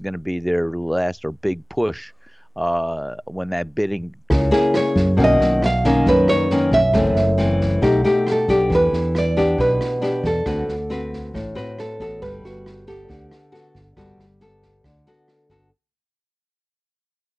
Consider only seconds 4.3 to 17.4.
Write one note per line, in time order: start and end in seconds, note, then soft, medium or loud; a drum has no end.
4.30 4.51 C#2 medium
4.30 5.16 C#3 soft
4.30 4.76 A#4 medium
4.30 kick medium
4.30 cross-stick medium
4.30 snare soft
4.51 5.14 A#3 medium
4.51 5.15 E4 medium
4.51 5.15 G#4 medium
4.51 snare soft
4.74 5.21 C#5 medium
4.74 cross-stick medium
4.74 snare soft
4.96 5.17 F#2 medium
4.96 kick soft
4.96 snare soft
5.17 5.39 B1 medium
5.17 6.03 B2 medium
5.17 5.62 D#3 medium
5.17 5.62 A#3 medium
5.17 5.62 C#4 medium
5.17 kick medium
5.17 snare soft
5.24 5.65 D#5 loud
5.40 6.02 B1 medium
5.40 snare soft
5.62 6.09 F5 medium
5.62 cross-stick medium
5.62 snare soft
5.84 6.47 D#3 medium
5.84 6.47 A#3 medium
5.84 6.47 C#4 medium
5.84 kick soft
5.84 snare soft
6.06 6.26 F#2 medium
6.06 6.93 F#2 soft
6.06 6.30 B4 medium
6.06 kick medium
6.06 snare soft
6.28 6.73 C#5 medium
6.28 cross-stick medium
6.28 snare soft
6.50 6.79 D#3 soft
6.50 6.79 A#3 soft
6.50 6.80 C#4 medium
6.50 snare soft
6.72 6.92 B1 medium
6.72 7.14 E5 medium
6.72 kick soft
6.72 snare soft
6.93 7.14 F#1 medium
6.93 7.80 F#2 soft
6.93 7.23 E3 soft
6.93 7.23 A3 medium
6.93 7.23 C4 medium
6.93 kick medium
6.93 cross-stick medium
6.93 snare soft
7.15 7.77 F#1 medium
7.15 snare soft
7.38 7.80 E3 soft
7.38 7.80 A3 medium
7.38 7.81 C4 medium
7.38 snare soft
7.60 kick soft
7.60 snare soft
7.82 8.03 B1 medium
7.82 8.68 B2 soft
7.82 8.01 A3 soft
7.82 8.01 D#4 medium
7.82 8.01 G4 medium
7.82 kick medium
7.82 cross-stick medium
7.82 snare soft
8.04 8.45 A3 medium
8.04 8.45 D#4 medium
8.04 8.45 G4 medium
8.04 snare soft
8.27 cross-stick medium
8.27 snare soft
8.31 8.74 A4 medium
8.48 8.69 B1 medium
8.48 9.33 B3 medium
8.48 9.33 D4 soft
8.48 9.33 G4 medium
8.48 kick soft
8.48 snare soft
8.70 8.91 E2 medium
8.70 9.55 E3 medium
8.70 kick medium
8.70 snare soft
8.75 9.18 B4 medium
8.92 9.54 E2 medium
8.92 snare soft
9.15 9.60 D5 medium
9.15 cross-stick medium
9.15 snare soft
9.36 9.99 B3 medium
9.36 9.99 D4 medium
9.36 9.99 G4 medium
9.36 kick soft
9.36 snare soft
9.58 9.78 B1 medium
9.58 10.43 B2 medium
9.58 10.26 B4 medium
9.58 kick medium
9.58 snare soft
9.81 cross-stick medium
9.81 snare soft
10.01 10.30 B3 medium
10.01 10.30 D4 medium
10.01 10.30 G4 medium
10.01 snare soft
10.24 10.44 E2 medium
10.24 11.09 A4 medium
10.24 kick soft
10.24 snare soft
10.46 10.66 D2 medium
10.46 11.31 D3 soft
10.46 10.74 C4 soft
10.46 10.74 F#4 medium
10.46 10.75 B4 medium
10.46 kick medium
10.46 cross-stick medium
10.46 snare soft
10.68 11.30 D2 medium
10.68 snare soft
10.90 11.33 C4 medium
10.90 11.34 F#4 medium
10.90 11.34 B4 medium
10.90 snare soft
11.12 kick soft
11.12 snare soft
11.34 11.54 A1 medium
11.34 12.19 A2 medium
11.34 kick medium
11.34 cross-stick medium
11.34 snare soft
11.55 11.96 C4 medium
11.55 11.96 F#4 medium
11.55 11.96 B4 medium
11.55 snare soft
11.79 12.22 A4 medium
11.79 cross-stick medium
11.79 snare soft
12.00 12.20 A1 medium
12.00 12.84 B3 medium
12.00 12.84 F#4 soft
12.00 12.85 A4 medium
12.00 kick soft
12.00 snare soft
12.22 12.42 G1 medium
12.22 13.07 G3 medium
12.22 12.44 B4 loud
12.22 kick medium
12.22 snare soft
12.44 13.05 G1 medium
12.44 12.87 F#4 medium
12.44 snare soft
12.66 cross-stick medium
12.66 snare soft
12.87 13.49 B3 medium
12.87 15.24 G4 medium
12.87 13.50 A4 medium
12.87 kick soft
12.87 snare soft
13.09 13.29 D2 medium
13.09 13.94 D3 medium
13.09 kick medium
13.09 snare soft
13.31 cross-stick soft
13.31 snare soft
13.52 13.81 B3 soft
13.52 13.80 F#4 medium
13.52 13.81 A4 medium
13.52 snare soft
13.75 13.95 G1 medium
13.75 kick soft
13.75 snare soft
13.96 14.17 G1 medium
13.96 14.82 G3 medium
13.96 14.25 B3 medium
13.96 14.25 F#4 medium
13.96 14.25 A4 medium
13.96 kick medium
13.96 cross-stick medium
13.96 snare soft
14.17 14.79 G1 medium
14.17 snare soft
14.40 14.84 B3 medium
14.40 14.85 A4 medium
14.40 snare soft
14.62 kick soft
14.62 snare soft
14.84 15.04 D2 medium
14.84 15.70 D3 medium
14.84 kick medium
14.84 cross-stick medium
14.84 snare soft
15.06 15.47 B3 medium
15.06 15.47 F#4 medium
15.06 15.47 A4 medium
15.06 snare soft
15.28 cross-stick medium
15.28 snare soft
15.49 15.70 G1 medium
15.49 15.68 B3 medium
15.49 15.68 F#4 soft
15.49 15.69 A4 medium
15.49 kick soft
15.49 snare soft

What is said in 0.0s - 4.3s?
going to be their last or big push uh, when that bidding